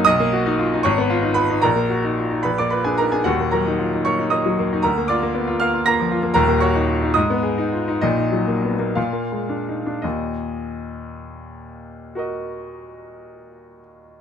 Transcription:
<<
  \new Staff \with { instrumentName = "Grand piano" } { \time 6/8 \key ees \minor \tempo 4. = 74 << { <dis'' dis'''>4. <des'' des'''>4 <ces'' ces'''>8 | <bes' bes''>4. <ces'' ces'''>16 <d'' d'''>16 <ces'' ces'''>16 <aes' aes''>16 <bes' bes''>16 <aes' aes''>16 | <ges' ges''>8 <bes' bes''>4 <des'' des'''>8 <ees'' ees'''>4 | <bes' bes''>8 <d'' d'''>4 <f'' f'''>8 <bes'' bes'''>4 |
<bes' bes''>8 <des'' des'''>4 <ees'' ees'''>4. | <ees' ees''>4. <f' f''>4. | ees''2.~ | ees''2. | } \\ { r2. | r2. | r2. | r2. |
r2. | r2. | r2. | <ges' bes' ees''>2. | } >> }
  \new Staff \with { instrumentName = "Grand piano" } { \time 6/8 \key ees \minor b,,16 ais16 fis'16 dis'16 f'16 dis'16 aes,,16 ces'16 f'16 ees'16 f'16 ees'16 | bes,,16 bes16 ges'16 ees'16 f'16 ees'16 bes,,16 bes16 f'16 d'16 ees'16 d'16 | <ees,, ees,>16 bes16 ges16 ees'16 f'16 ees'16 bes16 ees'16 bes16 ges16 bes16 ees'16 | d,16 bes16 f'16 bes16 ces'16 f'16 bes16 f'16 bes16 f16 f'16 bes16 |
<ees,, ees,>16 bes16 ges'16 ees'16 f'16 ees'16 aes,16 ces'16 aes'16 ees'16 f'16 ees'16 | <bes,, bes,>16 ees'16 ges16 bes16 ces'16 bes16 bes,16 bes16 aes16 d'16 ees'16 d'16 | <ees, bes,>2.~ | <ees, bes,>2. | }
>>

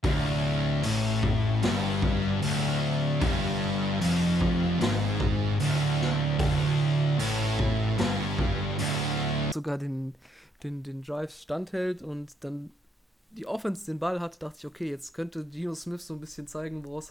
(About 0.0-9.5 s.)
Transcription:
<<
  \new Staff \with { instrumentName = "Distorted electric guitar" } { \clef bass \time 4/4 \key d \minor \tempo 4 = 75 d,4 a,4 g,4 d,4 | g,4 f,4 gis,4 d,4 | d,4 a,4 g,4 d,4 | }
  \new Staff \with { instrumentName = "Distorted electric guitar" } { \clef bass \time 4/4 \key d \minor d,4 a,4 g,4 d,4 | g,4 f,4 gis,4 d,4 | d,4 a,4 g,4 d,4 | }
  \new Staff \with { instrumentName = "Distorted electric guitar" } { \clef bass \time 4/4 \key d \minor d,4 a,4 g,4 d,4 | g,4 f,4 gis,4 d,4 | d,4 a,4 g,4 d,4 | }
  \new Staff \with { instrumentName = "Picked electric bass" } { \clef bass \time 4/4 \key d \minor d,,4 a,,4 g,,4 d,,4 | g,,4 f,,4 gis,,4 d,,4 | d,,4 a,,4 g,,4 d,,4 | }
  \new DrumStaff \with { instrumentName = "Drums" } \drummode { \time 4/4 <hho bd>4 hho8 bd8 <hho sn>8 bd8 hho4 | <hho bd>4 hho8 bd8 <hho sn>8 bd8 hho8 sn8 | <hho bd>4 hho8 bd8 <hho sn>8 bd8 hho4 | }
>>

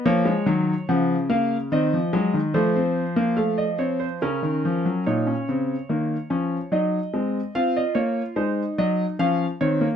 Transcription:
<<
  \new Staff \with { instrumentName = "Grand piano" } { \time 3/4 \key bes \phrygian \tempo 4 = 72 << { des''4 ges''8 f''8 ees''4 | c''4 f''16 ees''16 des''16 c''16 bes'4 | des''2 ees''4 | f''16 ees''16 des''8 c''8 ees''8 f''8 des''8 | } \\ { bes16 aes16 ges8 f8 bes8 c'8 aes8 | a16 c'8 bes16 a8 c'8 des'4 | ees'16 des'16 c'8 bes8 des'8 ees'8 c'8 | f'4 ees'4 des'8 c'16 bes16 | } >> }
  \new Staff \with { instrumentName = "Grand piano" } { \clef bass \time 3/4 \key bes \phrygian f8 ees8 des4 ees16 f16 ges16 ees16 | f2 des16 ees16 f16 ges16 | bes,8 des8 ees8 f8 ges8 aes8 | c'8 bes8 aes8 ges8 f8 ees8 | }
>>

